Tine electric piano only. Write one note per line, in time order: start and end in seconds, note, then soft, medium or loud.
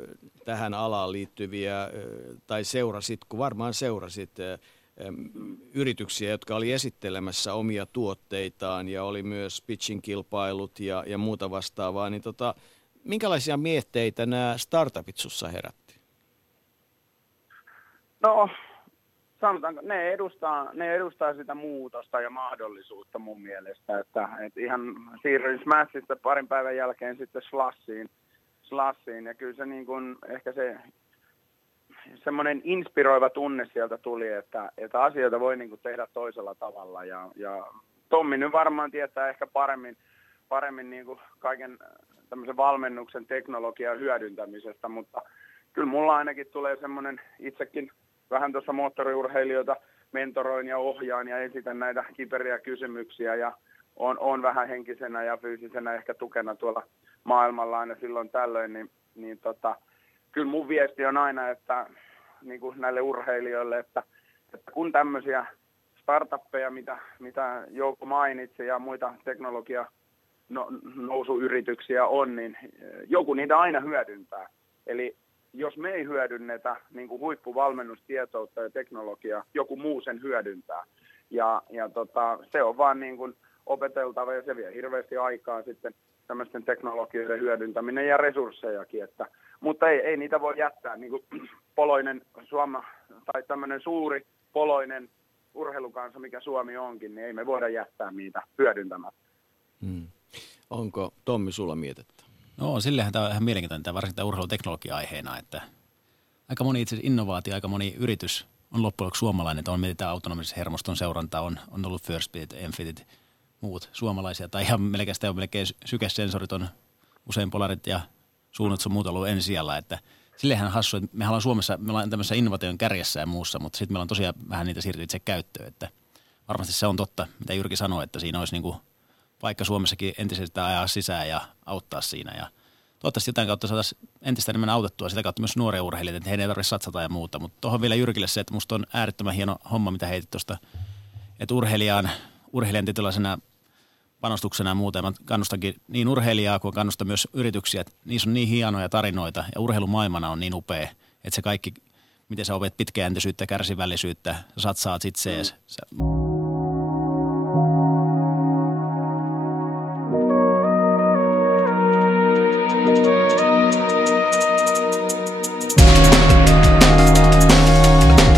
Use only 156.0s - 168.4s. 156.00 157.52 D#3 medium
156.00 157.53 C#4 medium
156.00 157.54 F#4 medium
156.00 157.54 F5 medium
157.54 160.10 D#3 medium
157.54 160.10 C#4 medium
157.54 160.11 F#4 medium
157.54 160.11 F5 medium
160.11 162.83 B3 medium
160.11 162.84 F#4 medium
160.11 162.85 A#4 medium
160.11 162.86 D#5 medium
162.85 165.58 B3 medium
162.85 165.59 F#4 medium
162.85 165.59 A#4 medium
162.85 165.60 D#5 medium
165.76 166.26 D#3 medium
165.76 166.27 C#4 medium
165.76 166.28 F#4 medium
165.76 166.28 F5 loud
166.28 166.87 D#3 medium
166.28 166.88 C#4 medium
166.28 166.88 F#4 medium
166.28 166.89 F5 medium
166.89 166.96 D#3 medium
166.89 166.96 C#4 medium
166.89 166.96 F#4 medium
166.89 166.97 F5 medium
166.97 167.13 D#3 loud
166.97 167.13 C#4 medium
166.97 167.13 F#4 medium
166.97 167.14 F5 loud
167.14 167.64 D#3 medium
167.14 167.64 C#4 medium
167.14 167.65 F#4 medium
167.14 167.66 F5 medium
167.65 168.24 D#3 medium
167.65 168.25 C#4 medium
167.65 168.25 F#4 medium
167.65 168.26 F5 medium
168.26 168.33 D#3 medium
168.26 168.33 C#4 medium
168.26 168.33 F#4 medium
168.26 168.34 F5 loud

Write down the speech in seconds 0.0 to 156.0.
tähän alaan liittyviä, äh, tai seurasit, kun varmaan seurasit yrityksiä, jotka oli esittelemässä omia tuotteitaan ja oli myös pitching kilpailut ja, ja muuta vastaavaa, niin tota, minkälaisia mietteitä nämä startupit sussa herätti? No, sanotaanko, ne edustaa, ne edustaa sitä muutosta ja mahdollisuutta mun mielestä, että, että ihan siirryin Smashista parin päivän jälkeen sitten Slashiin, Slashiin ja kyllä se niin kuin, ehkä se semmoinen inspiroiva tunne sieltä tuli, että, että asioita voi niin kuin tehdä toisella tavalla. Ja, ja Tommi nyt varmaan tietää ehkä paremmin, paremmin niin kuin kaiken tämmöisen valmennuksen teknologian hyödyntämisestä, mutta kyllä mulla ainakin tulee semmoinen itsekin vähän tuossa moottoriurheilijoita mentoroin ja ohjaan ja esitän näitä kiperiä kysymyksiä ja on, on vähän henkisenä ja fyysisenä ehkä tukena tuolla maailmalla aina silloin tällöin, niin, niin tota, kyllä mun viesti on aina, että niin kuin näille urheilijoille, että, että kun tämmöisiä startuppeja, mitä, mitä Jouko mainitsi ja muita teknologia no, nousuyrityksiä on, niin joku niitä aina hyödyntää. Eli jos me ei hyödynnetä niin kuin huippuvalmennustietoutta ja teknologiaa, joku muu sen hyödyntää. Ja, ja tota, se on vaan niin kuin opeteltava ja se vie hirveästi aikaa sitten tämmöisten teknologioiden hyödyntäminen ja resurssejakin, että, mutta ei, ei niitä voi jättää. Niin kuin poloinen Suoma tai tämmöinen suuri poloinen urheilukansa, mikä Suomi onkin, niin ei me voida jättää niitä hyödyntämättä. Hmm. Onko Tommi sulla mietettä? No sillehän tämä on ihan mielenkiintoinen, varsinkin tämä urheiluteknologia-aiheena, että aika moni itse innovaatio, aika moni yritys on loppujen lopuksi suomalainen, että on mietitään autonomisen hermoston seuranta, on, on ollut First Beat, Enfitit, muut suomalaisia, tai ihan melkein sitä on melkein sykesensorit on usein polarit ja suunnat on muuta ollut ensijalla, että sillehän hassu, että me ollaan Suomessa, me ollaan tämmöisessä innovaation kärjessä ja muussa, mutta sitten meillä on tosiaan vähän niitä siirtynyt itse käyttöön, että varmasti se on totta, mitä Jyrki sanoi, että siinä olisi niin kuin paikka Suomessakin entisestään ajaa sisään ja auttaa siinä. Ja toivottavasti jotain kautta saataisiin entistä enemmän autettua sitä kautta myös nuoria urheilijoita, että heidän ei tarvitse satsata ja muuta. Mutta tuohon vielä Jyrkille se, että musta on äärettömän hieno homma, mitä heitit tuosta, että urheilijaan, urheilijan tietynlaisena panostuksena. Ja mä kannustankin niin urheilijaa kuin kannustan myös yrityksiä, että niissä on niin hienoja tarinoita ja urheilumaailmana on niin upea, että se kaikki miten sä opet pitkäjänteisyyttä, kärsivällisyyttä, satsaat itseesi mm.